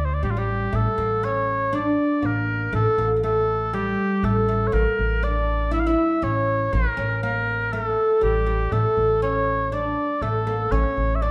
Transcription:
0.00 0.19 D2 medium
0.05 0.15 C5 medium
0.14 0.23 D5 medium
0.23 0.69 A1 medium
0.23 0.35 G3 medium
0.23 0.32 G4 medium
0.31 0.40 F4 medium
0.37 0.72 G3 medium
0.37 0.77 G4 medium
0.72 0.85 A1 medium
0.72 0.96 A3 medium
0.72 1.26 A4 medium
0.98 1.94 A1 medium
0.98 1.24 A#3 medium
1.23 1.70 C#4 medium
1.23 1.76 C#5 medium
1.73 2.24 D4 medium
1.73 2.27 D5 loud
2.22 2.69 A1 medium
2.22 2.69 A#3 medium
2.22 2.74 A#4 medium
2.73 2.84 A1 medium
2.73 2.98 A3 medium
2.73 3.10 A4 loud
2.98 3.94 A1 medium
2.98 3.15 A#3 medium
3.16 3.23 A#3 medium
3.23 3.73 A3 medium
3.23 3.75 A4 medium
3.73 4.24 G3 medium
3.73 4.26 G4 medium
4.23 4.69 A1 medium
4.23 4.47 A3 medium
4.23 4.69 A4 medium
4.48 4.71 A3 medium
4.67 4.75 C#5 medium
4.72 4.84 A1 medium
4.72 5.24 A#3 medium
4.72 5.25 A#4 loud
4.99 5.94 A1 medium
5.23 5.69 D4 medium
5.23 5.72 D5 loud
5.71 5.85 E4 medium
5.71 5.81 E5 loud
5.80 5.89 F5 medium
5.87 6.22 E4 medium
5.87 6.25 E5 loud
6.22 6.68 A1 medium
6.22 6.74 C#4 medium
6.22 6.74 C#5 medium
6.73 6.84 A1 medium
6.73 6.98 A#3 medium
6.73 7.22 A#4 loud
6.97 7.93 A1 medium
6.97 7.23 C#4 medium
7.23 7.72 A#3 medium
7.23 7.73 A#4 medium
7.73 8.21 A3 medium
7.73 7.85 A#4 medium
7.85 8.23 A4 medium
8.21 8.68 A1 medium
8.21 8.45 G3 medium
8.21 8.74 G4 medium
8.46 8.72 G3 medium
8.72 8.83 A1 medium
8.72 9.24 A3 medium
8.72 9.22 A4 medium
8.97 9.93 A1 medium
9.22 9.72 C#4 medium
9.22 9.74 C#5 medium
9.72 10.24 D4 medium
9.72 10.23 D5 medium
10.22 10.68 A1 medium
10.22 10.46 A3 medium
10.22 10.73 A4 medium
10.47 10.73 A#3 medium
10.72 10.83 A1 medium
10.72 11.22 C#4 medium
10.72 11.16 C#5 medium
10.97 11.31 A1 medium
11.15 11.23 E5 medium
11.22 11.31 D4 medium
11.22 11.31 D5 medium

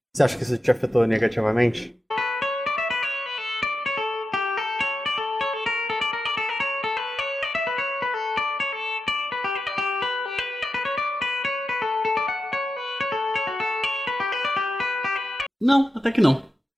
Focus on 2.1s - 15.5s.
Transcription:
2.18 2.42 B4 medium
2.42 2.66 C#5 medium
2.66 2.78 D5 medium
2.78 2.90 E5 medium
2.91 3.03 B4 medium
3.03 3.26 C#5 medium
3.26 3.38 B4 medium
3.38 3.62 A4 medium
3.63 3.86 D5 medium
3.86 3.98 C#5 medium
3.97 4.22 A4 medium
4.34 4.57 G4 medium
4.57 4.81 A4 medium
4.81 5.05 C#5 medium
5.06 5.18 D5 medium
5.18 5.41 A4 medium
5.41 5.53 C#5 medium
5.53 5.65 A4 medium
5.66 5.89 A#4 medium
5.90 6.01 A4 medium
6.01 6.13 D5 medium
6.13 6.25 A#4 medium
6.25 6.37 D5 medium
6.37 6.49 A4 medium
6.49 6.60 A#4 medium
6.60 6.83 C#5 medium
6.84 6.97 A4 medium
6.97 7.19 B4 medium
7.19 7.43 C#5 medium
7.43 7.55 D5 medium
7.55 7.67 E5 medium
7.67 7.79 B4 medium
7.78 8.02 C#5 medium
8.02 8.14 B4 medium
8.14 8.38 A4 medium
8.37 8.60 D5 medium
8.60 8.73 C#5 medium
8.73 8.97 A4 medium
9.08 9.32 D5 medium
9.32 9.44 B4 medium
9.44 9.56 G4 medium
9.55 9.67 B4 medium
9.67 9.79 D5 medium
9.78 10.03 G4 medium
10.02 10.26 B4 medium
10.26 10.39 G4 medium
10.39 10.62 B4 medium
10.62 10.74 D5 medium
10.74 10.85 B4 medium
10.85 10.97 C#5 medium
10.98 11.21 D5 medium
11.22 11.44 B4 medium
11.45 11.69 C#5 medium
11.69 11.81 B4 medium
11.82 12.04 A4 medium
12.05 12.17 A4 medium
12.17 12.28 D5 medium
12.28 12.52 F#5 medium
12.53 12.76 C#5 medium
12.76 13.00 B4 medium
13.01 13.13 C#5 medium
13.12 13.36 A4 medium
13.35 13.48 C#5 medium
13.47 13.60 F#4 medium
13.60 13.83 A4 medium
13.83 14.07 C#5 medium
14.07 14.20 B4 medium
14.20 14.32 G4 medium
14.32 14.44 B4 medium
14.45 14.56 D5 medium
14.56 14.80 G4 medium
14.80 15.04 B4 medium
15.04 15.16 G4 medium
15.16 15.40 B4 medium
15.40 15.47 C#5 medium

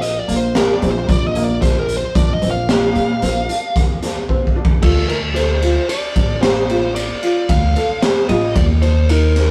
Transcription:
0.00 0.18 A#1 medium
0.00 0.19 D#5 medium
0.00 closed hi-hat medium
0.19 0.36 D5 medium
0.28 0.75 A#1 medium
0.28 0.45 A#3 medium
0.28 closed hi-hat medium
0.37 0.54 C5 medium
0.55 0.72 D4 medium
0.55 0.73 A#4 medium
0.55 snare loud
0.55 closed hi-hat medium
0.73 0.90 D5 loud
0.82 1.05 A#1 loud
0.82 1.16 C4 medium
0.82 closed hi-hat medium
0.91 1.09 C5 medium
1.09 2.02 A#1 loud
1.09 1.27 D5 loud
1.09 kick loud
1.09 closed hi-hat medium
1.27 1.44 D#5 medium
1.35 1.52 A#3 medium
1.35 closed hi-hat medium
1.44 1.62 D5 medium
1.62 1.96 D4 medium
1.62 1.79 C5 medium
1.62 kick medium
1.62 snare soft
1.62 closed hi-hat medium
1.79 1.97 A#4 medium
1.89 closed hi-hat medium
1.97 2.15 C5 medium
2.15 2.39 A#1 medium
2.15 2.32 D4 medium
2.15 2.34 D5 medium
2.15 kick loud
2.15 closed hi-hat medium
2.33 2.50 D#5 medium
2.42 2.88 A#1 medium
2.42 2.59 C4 medium
2.42 closed hi-hat medium
2.51 3.80 F5 medium
2.69 3.03 A#3 medium
2.69 snare loud
2.69 closed hi-hat medium
2.95 3.19 A#2 medium
2.95 closed hi-hat medium
3.22 3.45 A#1 medium
3.22 3.39 C4 medium
3.22 closed hi-hat medium
3.49 3.83 D4 medium
3.49 closed hi-hat medium
3.76 kick loud
3.76 closed hi-hat medium
4.02 4.19 D4 medium
4.02 snare soft
4.02 closed hi-hat medium
4.29 4.46 C4 medium
4.29 kick medium
4.47 kick medium
4.56 4.73 D4 medium
4.65 kick loud
4.82 5.75 D2 loud
4.82 4.99 F4 medium
4.82 5.07 A4 medium
4.82 kick loud
4.82 crash medium
5.09 5.26 D4 medium
5.09 5.16 A#4 medium
5.09 ride medium
5.35 5.52 A4 medium
5.35 5.89 C5 medium
5.35 snare soft
5.35 ride medium
5.62 5.79 F4 medium
5.62 ride medium
5.89 6.06 D4 medium
5.89 6.41 D5 medium
5.89 ride medium
6.16 7.09 A1 medium
6.16 6.33 D4 medium
6.16 kick medium
6.16 ride medium
6.42 6.59 G4 medium
6.42 6.92 C5 medium
6.42 snare loud
6.42 ride medium
6.70 7.03 F4 medium
6.70 ride medium
6.95 7.50 D5 medium
6.95 ride medium
7.23 7.56 F4 medium
7.23 ride medium
7.49 7.72 D2 medium
7.49 8.04 F5 loud
7.49 kick loud
7.49 ride medium
7.76 8.10 A4 medium
7.76 ride medium
8.02 8.27 C5 medium
8.02 snare loud
8.02 ride medium
8.29 8.52 A1 loud
8.29 8.63 F4 medium
8.29 8.54 D#5 medium
8.29 ride medium
8.56 9.48 D#2 loud
8.56 8.63 D5 medium
8.56 kick loud
8.56 ride medium
8.82 8.99 D4 medium
8.82 9.10 C5 medium
8.82 ride medium
9.09 9.43 D#4 medium
9.09 9.51 A#4 medium
9.09 ride medium
9.36 snare soft
9.36 ride medium

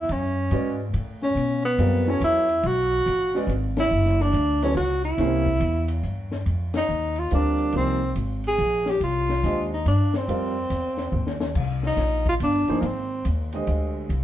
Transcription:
0.00 0.13 E4 medium
0.09 0.50 F#2 medium
0.09 0.81 C#4 medium
0.09 ride medium
0.51 0.93 G#2 medium
0.51 0.76 G#3 medium
0.51 0.77 C#4 medium
0.51 0.77 F#4 medium
0.51 0.77 B4 medium
0.51 0.77 D5 medium
0.51 hi-hat pedal medium
0.51 ride medium
0.94 1.34 A2 medium
0.94 ride medium
1.22 1.62 C#4 medium
1.22 snare soft
1.35 1.77 B2 medium
1.35 ride medium
1.65 2.11 B3 medium
1.78 2.20 F#2 medium
1.78 2.04 G3 medium
1.78 2.04 C4 medium
1.78 2.04 F4 medium
1.78 2.04 A#4 medium
1.78 2.04 D5 medium
1.78 hi-hat pedal medium
1.78 ride medium
2.06 2.43 F#3 medium
2.06 2.44 B3 medium
2.06 2.23 C#4 medium
2.06 2.44 E4 medium
2.06 2.44 A4 medium
2.06 2.45 C#5 medium
2.20 2.62 E2 medium
2.20 2.68 E4 loud
2.20 hi-hat pedal medium
2.20 ride medium
2.49 ride soft
2.63 3.05 B1 medium
2.63 3.50 F#4 loud
2.63 ride medium
3.06 3.46 A1 medium
3.06 hi-hat pedal medium
3.06 ride medium
3.35 3.48 G#3 medium
3.35 3.48 C#4 medium
3.35 3.48 F#4 medium
3.35 3.49 B4 medium
3.35 3.49 D5 medium
3.35 snare soft
3.47 3.89 G#1 medium
3.47 ride medium
3.77 4.23 E4 loud
3.77 snare medium
3.77 ride medium
3.91 4.32 F#1 medium
4.06 snare soft
4.21 4.65 D4 loud
4.21 snare soft
4.33 4.74 D2 loud
4.33 hi-hat pedal medium
4.33 ride medium
4.62 4.75 F#3 medium
4.62 4.75 B3 medium
4.62 4.76 C#4 medium
4.62 4.76 E4 medium
4.62 4.76 A4 medium
4.62 4.76 C#5 medium
4.62 snare soft
4.62 ride soft
4.75 5.17 C#2 medium
4.75 5.02 F#4 medium
4.75 hi-hat pedal medium
4.75 ride medium
5.04 6.00 E4 medium
5.04 ride soft
5.18 5.59 C2 medium
5.18 5.44 A#3 medium
5.18 5.44 C#4 medium
5.18 5.44 E4 medium
5.18 5.45 G4 medium
5.18 5.45 C5 medium
5.18 snare soft
5.18 ride medium
5.46 kick medium
5.60 6.02 E2 medium
5.60 ride medium
5.88 ride medium
6.03 6.45 G2 medium
6.03 hi-hat pedal medium
6.32 snare soft
6.46 6.87 F2 medium
6.46 ride medium
6.74 7.21 D#4 medium
6.74 snare medium
6.74 ride medium
6.89 7.30 D#2 medium
6.89 hi-hat pedal medium
7.16 7.32 F4 medium
7.16 ride soft
7.31 7.72 D2 medium
7.31 7.96 G3 medium
7.31 7.96 C4 medium
7.31 7.72 D4 medium
7.31 7.96 F4 medium
7.31 7.97 A#4 medium
7.31 7.97 D5 medium
7.31 hi-hat pedal medium
7.31 ride medium
7.58 ride soft
7.72 8.14 C2 medium
7.72 7.99 F3 medium
7.72 7.98 A#3 medium
7.72 7.99 D#4 medium
7.72 7.99 G#4 soft
7.72 7.99 C5 medium
7.72 ride medium
7.77 8.15 C4 medium
8.16 8.57 G#1 medium
8.16 hi-hat pedal medium
8.16 ride medium
8.44 8.92 G#4 loud
8.44 ride soft
8.59 9.00 A#1 medium
8.59 ride medium
8.86 snare medium
8.90 9.03 G4 medium
9.00 9.42 C2 medium
9.00 9.68 F4 medium
9.00 ride medium
9.29 snare soft
9.43 9.84 D#2 medium
9.43 9.68 G#3 medium
9.43 9.69 D4 medium
9.43 9.69 G4 medium
9.43 9.69 C5 medium
9.43 9.69 D#5 medium
9.43 hi-hat pedal medium
9.43 ride medium
9.74 9.86 D#4 medium
9.86 10.27 G2 medium
9.86 10.13 D4 medium
9.86 hi-hat pedal medium
9.86 ride medium
10.14 11.38 C4 medium
10.14 snare medium
10.28 10.69 F2 medium
10.28 10.53 G3 medium
10.28 10.53 C4 medium
10.28 10.54 F4 medium
10.28 10.54 A#4 medium
10.28 10.54 D5 medium
10.28 ride medium
10.70 11.11 E2 medium
10.70 hi-hat pedal medium
10.70 ride medium
10.97 snare soft
11.12 11.54 D#2 medium
11.12 floor tom soft
11.27 snare medium
11.40 snare medium
11.55 11.96 C2 medium
11.55 kick medium
11.55 crash medium
11.83 12.25 D#4 loud
11.83 snare soft
11.97 12.38 A#1 medium
11.97 snare soft
11.97 hi-hat pedal medium
11.97 ride medium
12.26 12.35 F4 loud
12.26 kick medium
12.40 12.66 G1 medium
12.40 12.77 D4 medium
12.40 hi-hat pedal medium
12.40 ride medium
12.68 12.82 F3 medium
12.68 12.82 A#3 medium
12.68 12.82 D#4 medium
12.68 12.82 G#4 medium
12.68 12.82 C5 medium
12.68 muted upright bass stroke soft
12.68 ride soft
12.81 13.23 G#1 medium
12.81 12.88 A#3 medium
12.81 ride medium
12.86 13.27 C4 medium
13.25 13.66 D#2 medium
13.25 hi-hat pedal medium
13.25 ride medium
13.52 14.08 D3 medium
13.52 14.07 G#3 medium
13.52 14.08 G4 medium
13.52 14.08 C5 medium
13.52 14.08 D#5 medium
13.52 ride soft
13.67 14.08 D2 medium
13.67 ride medium
14.09 14.23 C2 medium
14.09 ride medium

